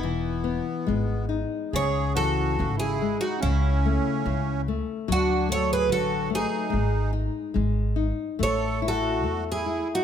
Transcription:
<<
  \new Staff \with { instrumentName = "Twelve-string acoustic guitar" } { \time 2/4 \key gis \phrygian \tempo 4 = 72 e'4. r8 | \key cis \minor cis''8 a'8. gis'8 fis'16 | e'4. r8 | fis'8 cis''16 b'16 a'8 gis'8~ |
gis'8 r4. | cis''8 a'8. gis'8 fis'16 | }
  \new Staff \with { instrumentName = "Accordion" } { \time 2/4 \key gis \phrygian b4. r8 | \key cis \minor gis'8 fis'8. e'8 dis'16 | cis'4. r8 | d'8 a'16 gis'16 fis'8 dis'8~ |
dis'8 r4. | a'8 fis'8. e'8 dis'16 | }
  \new Staff \with { instrumentName = "Nylon-string guitar" } { \clef bass \time 2/4 \key gis \phrygian e8 b8 gis8 dis'8 | \key cis \minor cis8 e8 cis8 gis8 | cis8 a8 cis8 a8 | fis8 a8 d8 a8 |
gis8 dis'8 gis8 dis'8 | a8 e'8 a8 e'8 | }
  \new Staff \with { instrumentName = "Upright bass" } { \clef bass \time 2/4 \key gis \phrygian e,,4 gis,,4 | \key cis \minor cis,4 gis,,4 | cis,4 cis,4 | d,4 a,,4 |
gis,,4 gis,,4 | a,,4 e,4 | }
>>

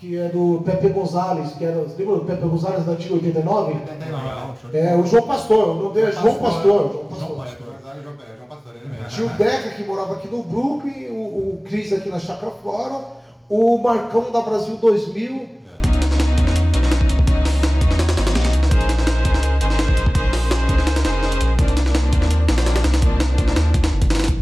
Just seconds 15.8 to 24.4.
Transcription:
<<
  \new Staff \with { instrumentName = "String section" } { \time 4/4 \key des \lydian \tempo 4 = 167 <fes ges ces' des' ees'>8. <fes ges ces' des' ees'>4.~ <fes ges ces' des' ees'>16 <fes ges ces' des' ees'>16 <fes ges ces' des' ees'>4~ <fes ges ces' des' ees'>16 | <fes ges ces' des' ees'>8. <fes ges ces' des' ees'>4.~ <fes ges ces' des' ees'>16 <fes ges ces' des' ees'>16 <fes ges ces' des' ees'>4~ <fes ges ces' des' ees'>16 | <des' ees' aes' bes' c''>8. <des' ees' aes' bes' c''>4.~ <des' ees' aes' bes' c''>16 <des' ees' aes' bes' c''>16 <des' ees' aes' bes' c''>4~ <des' ees' aes' bes' c''>16 | <des' ees' aes' bes' c''>8. <des' ees' aes' bes' c''>4.~ <des' ees' aes' bes' c''>16 <des' ees' aes' bes' c''>16 <des' ees' aes' bes' c''>4~ <des' ees' aes' bes' c''>16 |
<ees f bes c' d'>8. <ees f bes c' d'>4.~ <ees f bes c' d'>16 <ees f bes c' d'>16 <ees f bes c' d'>4~ <ees f bes c' d'>16 | <ees f bes c' d'>8. <ees f bes c' d'>4.~ <ees f bes c' d'>16 r4. | }
  \new Staff \with { instrumentName = "Sub bass" } { \clef bass \time 4/4 \key des \lydian des,4. fes,4 ces,4 des,8~ | des,4. fes,4 aes,,8 ces,8 des,8 | bes,,4. des,4 aes,,4 bes,,8~ | bes,,4. des,4 f,,4 bes,,8 |
c,4. ees,4 bes,,4 c,8~ | c,4. ees,4 g,,4 bes,,8 | }
  \new DrumStaff \with { instrumentName = "Drums" } \drummode { \time 4/4 <hh bd>16 hh16 <hh sn>16 sn16 <hh sn>8 <hh bd>16 sn16 hh8 hh16 sn16 <hh sn>16 bd16 hh16 bd16 | <hh bd>8 <hho sn>8 <hh sn>8 <hh bd>16 sn16 <hh sn>16 <hh sn>16 <hh sn>16 <hh sn>16 <hh sn>16 <hh sn>16 hh16 sn16 | <hh bd>16 hh16 <hh sn>16 sn16 <hh sn>8 <hh bd>16 sn16 hh8 hh16 sn16 <hh sn>16 bd16 hh16 bd16 | <hh bd>8 <hho sn>8 <hh sn>8 <hh bd>16 sn16 <hh sn>16 <hh sn>16 <hh sn>8 sn16 hh16 hh8 |
<hh bd>16 hh16 <hh sn>16 sn16 <hh sn>8 <hh bd>16 sn16 hh8 <hh sn>16 <hh sn>16 <hh sn>16 <hh sn>16 <hh sn>16 <hh sn>16 | <hh bd>8 <hh sn>8 <hh bd>16 sn16 <hh sn>8 <hh bd>16 <hh sn>8 <hh bd>16 <hh sn>32 <hh sn>32 <hh sn>32 <hh sn>32 <hh bd>8 | }
>>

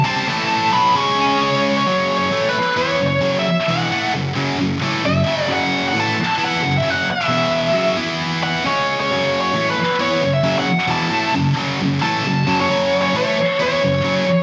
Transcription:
<<
  \new Staff \with { instrumentName = "Lead electric guitar" } { \time 4/4 \key fis \minor \tempo 4 = 133 a''4. b''8 cis'''8 gis''8 cis''8. cis''16~ | \tuplet 3/2 { cis''4 cis''8~ cis''8 b'4 cis''4 cis''8~ cis''8 e''4 } | fis''4 r2 e''4 | fis''8. fis''16 a''4 fis''8. e''16 fis''8 e''8~ |
e''4. r4 fis''8 cis''8. cis''16~ | \tuplet 3/2 { cis''4 cis''8~ cis''8 b'4 cis''4 e''8~ e''8 fis''4 } | a''4 r4. a''4~ a''16 cis''16~ | \tuplet 3/2 { cis''4 cis''8 } cis''4 cis''2 | }
  \new Staff \with { instrumentName = "Distorted electric guitar" } { \clef bass \time 4/4 \key fis \minor <bis, g bis>8 <a, e a>4 <b, fis b>8 <cis gis cis'>2 | <fis, cis fis>4 <a, e a>8 r8 <e b e'>8 <fis, cis>8 <fis, cis fis>8 r8 | <e, b, e>8 <a, e a>8 <fis, cis>8 <fis, cis fis>8 <fis, cis>8 <a, e a>8 <fis, cis>8 <fis, cis fis>8 | <fis, cis fis>4 <a, e a>8 r8 <e b e'>8 <fis, cis>8 <fis, cis fis>8 r8 |
<e, b, e>4 <fis, cis fis>8 <e b e'>4. <cis gis cis'>4 | <fis, cis fis>4 <a, e a>8 r8 <e b e'>8 <fis, cis>8 <fis, cis fis>8 r8 | <e, b, e>8 <a, e a>8 <fis, cis>8 <fis, cis fis>8 <fis, cis>8 <a, e a>8 <fis, cis>8 <fis, cis fis>8 | <fis, cis fis>4 <a, e a>8 r8 <e b e'>8 <fis, cis>8 <fis, cis fis>8 r8 | }
>>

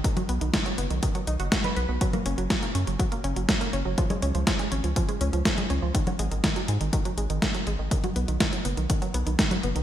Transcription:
<<
  \new Staff \with { instrumentName = "Synth arpeggio sound" } { \clef bass \time 4/4 \key b \lydian \tempo 4 = 122 dis16 fis16 b16 dis16 dis16 fis16 b16 dis16 dis16 fis16 dis'16 fis'16 fis'16 b'16 b'16 b16 | fis16 ais16 cis'16 fis16 fis16 ais16 cis'16 fis16 fis16 ais16 cis'16 fis16 fis16 ais16 cis'16 fis16 | eis16 gis16 cis'16 eis16 eis16 gis16 cis'16 eis16 eis16 gis16 cis'16 eis16 eis16 gis16 cis'16 eis16 | dis16 fis16 gis16 dis16 dis16 fis16 gis16 dis16 dis16 fis16 gis16 dis16 dis16 fis16 gis16 dis16 |
dis16 fis16 b16 dis16 dis16 fis16 b16 dis16 dis16 fis16 b16 dis16 dis16 fis16 b16 dis16 | }
  \new Staff \with { instrumentName = "Analog synth bass" } { \clef bass \time 4/4 \key b \lydian r8 b,,16 b,,16 r8 fis,,16 b,,16 r8 b,,16 fis,,16 r8 b,,16 b,,16 | r8 fis,,16 fis,,16 r8 fis,16 fis,,16 r8 fis,,16 fis,,16 r8 fis,,16 fis,,16 | r8 cis,16 cis,16 r8 gis,,16 cis,16 r8 cis,16 cis,16 r8 cis,16 cis,16 | r8 gis,,16 gis,,16 r8 gis,16 gis,,16 r8 gis,,16 gis,,16 r8 gis,,16 gis,,16 |
r8 b,,16 b,,16 r8 fis,,16 b,,16 r8 b,,16 b,,16 r8 fis,,16 b,,16 | }
  \new DrumStaff \with { instrumentName = "Drums" } \drummode { \time 4/4 <hh bd>16 <cgho hh>16 hh16 hh16 <hh bd sn>16 hh16 hh16 hh16 <hh bd>16 hh16 hh16 hh16 <hh bd sn>16 <cgho hh>16 hh8 | <hh bd>16 <cgho hh>16 hh16 hh16 <hh bd sn>16 hh16 hh16 hh16 <hh bd>16 hh16 hh16 hh16 <hh bd sn>16 hh16 hh8 | <hh bd>16 <cgho hh>16 hh16 hh16 <hh bd sn>16 hh16 hh16 hh16 <hh bd>16 hh16 hh16 hh16 <hh bd sn>16 <cgho hh>16 hh8 | <hh bd>16 <cgho hh>16 hh16 hh16 <hh bd sn>16 hh16 hh16 hh16 <hh bd>16 hh16 hh16 hh16 <hh bd sn>16 hh16 hh8 |
<hh bd>16 <cgho hh>16 hh16 hh16 <hh bd sn>16 hh16 hh16 hh16 <hh bd>16 hh16 hh16 hh16 <hh bd sn>16 <cgho hh>16 hh16 hh16 | }
>>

